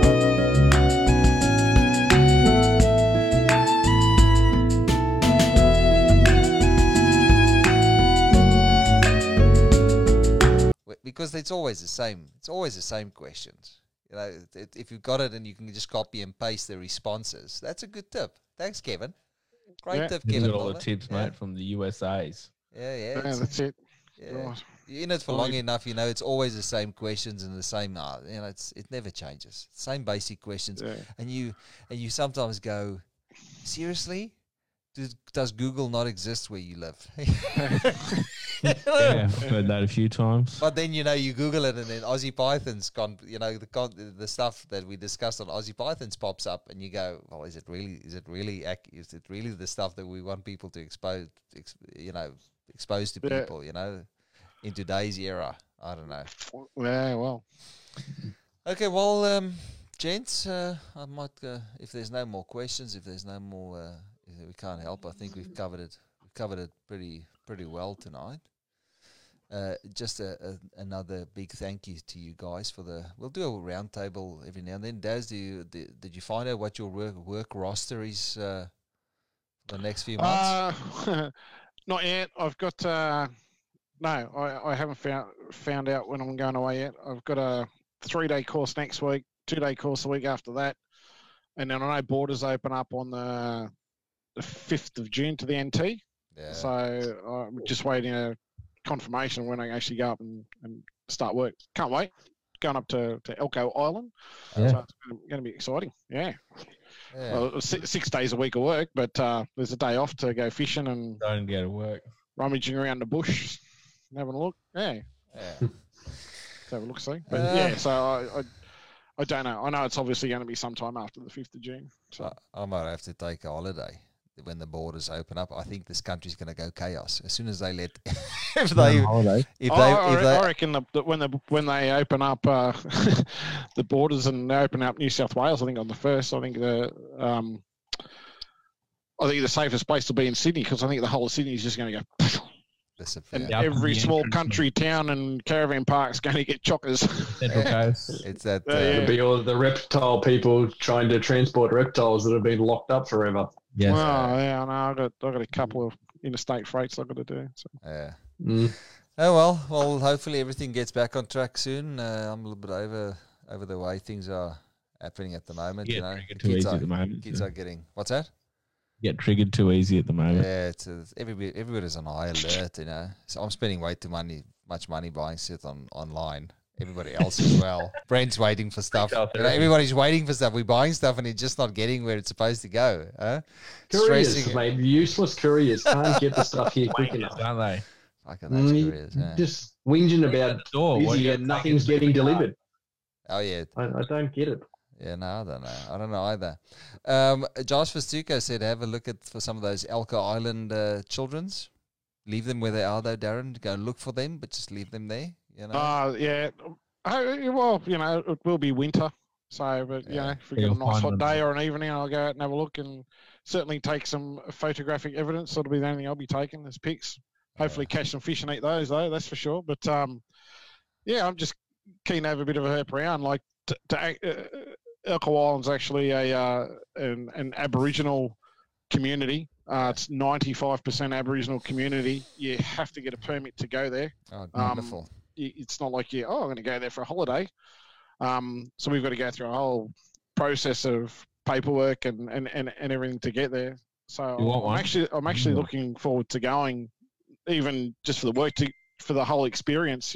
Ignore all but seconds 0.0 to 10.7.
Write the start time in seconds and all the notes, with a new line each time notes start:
Already playing: A3 C#4 F#4 D#5
0.01 B1 B2 C#4 B4 D#5, kick, shaker
0.21 shaker
0.37 C#4
0.54 C#2, shaker
0.72 F#4 F#5, finger snap, shaker
0.90 shaker
1.06 B1 B3 G#5, shaker
1.24 kick, shaker
1.41 A1 C#4, shaker
1.58 shaker
1.76 B1 B3, kick
1.94 shaker
2.10 C#2 F#4 F#5, finger snap, shaker
2.28 shaker
2.43 A1 A3 B3 A4 E5, shaker
2.63 shaker
2.80 A3 E5, kick, shaker
2.98 shaker
3.14 E4
3.31 B1, shaker
3.48 A4 A5, finger snap, shaker
3.67 shaker
3.84 A1 B3 B5, shaker
4.01 shaker
4.18 G#1 E4, kick, shaker
4.35 shaker
4.52 A1 B3
4.70 shaker
4.88 B1 A4, snare
5.21 F#1 B3 A4 E5, snare
5.39 snare
5.54 E1 E3 B3 F#4, kick, shaker
5.58 E5
5.74 shaker
5.91 E4
6.08 F#1, shaker
6.26 F#4 F#5, finger snap, shaker
6.44 shaker
6.60 E1 B3 G#5, shaker
6.78 kick, shaker
6.95 F#1 E4, shaker
7.12 shaker
7.29 G#1 B3, kick
7.47 shaker
7.64 A1 F#4 F#5, finger snap, shaker
7.82 shaker
7.98 E1 B3
8.16 shaker
8.31 F#1 F#2 A3 F#4 C#5, kick, shaker
8.36 F#5
8.51 shaker
8.68 C#4
8.85 G#1, shaker
9.02 F#4 D#5, finger snap, shaker
9.21 shaker
9.36 F#1 A3 C#5
9.55 shaker
9.72 G#1 C#4, kick, shaker
9.89 shaker
10.06 A1 A3, shaker
10.24 shaker
10.40 B1 F#4, finger snap, shaker
10.59 shaker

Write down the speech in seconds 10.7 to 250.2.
because it's always the same. It's always the same questions. You know, it- it- if you've got it and you can just copy and paste the responses, that's a good tip. Thanks, Kevin. Great Yeah. tip, He's Kevin. got all the tips, yeah. mate, from the USA's. Yeah, yeah. Yeah, that's it. yeah. Right. You're in it for Well, long you- enough, you know. It's always the same questions and the same. Uh, you know, it's it never changes. Same basic questions, Yeah. and you and you sometimes go, seriously, does, does Google not exist where you live? Yeah, I've heard that a few times. But then you know you Google it, and then Aussie Pythons, con- you know the con- the stuff that we discussed on Aussie Pythons pops up, and you go, "Well, is it really? Is it really? Is it really the stuff that we want people to expose? Ex- you know, expose to Yeah. people? You know, in today's era, I don't know. Yeah, well. Okay, well, um, gents, uh, I might, uh, if there's no more questions, if there's no more, uh, if we can't help, I think we've covered it. We've covered it pretty, pretty well tonight. Uh, just a, a, another big thank you to you guys for the. We'll do a roundtable every now and then. Daz, do you, did, did you find out what your work work roster is uh, for the next few months? Uh, not yet. I've got uh, no. I, I haven't found found out when I'm going away yet. I've got a three day course next week, two day course the week after that, and then I know borders open up on the the fifth of June to the NT. yeah. So I'm just waiting a confirmation when I actually go up and, and start work. Can't wait. Going up to, to Elcho Island. Yeah. So it's going to be exciting. Yeah. yeah. Well, six, six days a week of work, but uh, there's a day off to go fishing and Don't go to work. rummaging around the bush, and having a look. Yeah, yeah. have a look, see. But Uh, yeah, so I, I, I don't know. I know it's obviously going to be sometime after the fifth of June. So I, I might have to take a holiday when the borders open up. I think this country's going to go chaos as soon as they let. if they, holiday. if I, they, I, if I they, reckon the, the, when the when they open up uh, the borders and they open up New South Wales, I think on the first, I think the um, I think the safest place to be in Sydney because I think the whole of Sydney is just going to go. disappear. And Yeah, up to every the small country town and caravan park's going to get chockers. Central Coast. It's that. Yeah, Uh, yeah. It'll be all the reptile people trying to transport reptiles that have been locked up forever. Yes. Well, yeah, I know. I've got, I've got a couple of interstate freights I've got to do. So. yeah. Mm. Oh well, well. Hopefully everything gets back on track soon. Uh, I'm a little bit over over the way things are happening at the moment. Get you know, triggered too kids easy are at the moment. kids are getting what's that? Get triggered too easy at the moment. Yeah, it's, uh, everybody everybody's on high alert. You know, so I'm spending way too money much money buying stuff on online. Everybody else as well. Brent's waiting for stuff. You know, everybody's waiting for stuff. We're buying stuff and it's just not getting where it's supposed to go. Huh? Couriers, Stressing- mate. Useless couriers can't get the stuff here quick enough. aren't they? Fucking those Mm, careers. Yeah. Just whinging about Door. what busy and nothing's getting the car? delivered. Oh yeah, I, I don't get it. Yeah, no, I don't know. I don't know either. Um, Josh Festuco said, have a look at for some of those Elcho Island uh, children's. Leave them where they are, though, Darren. Go and look for them, but just leave them there. You know. Uh, yeah. Oh, well, you know, it will be winter. So, but, you know, if we get a nice hot day or an evening, I'll go out and have a look and certainly take some photographic evidence. That'll be the only thing I'll be taking as pics. Hopefully, catch some fish and eat those, though, that's for sure. But, um, yeah, I'm just keen to have a bit of a herp around. Like, to, to act- uh, Elcho Island's actually a uh, an, an Aboriginal community. Uh, it's 95% Aboriginal community. You have to get a permit to go there. Oh, Um, wonderful. Y- It's not like you, oh, I'm going to go there for a holiday. Um, so we've got to go through a whole process of paperwork and, and, and, and everything to get there. So I'm actually I'm actually looking forward to going, even just for the work to for the whole experience.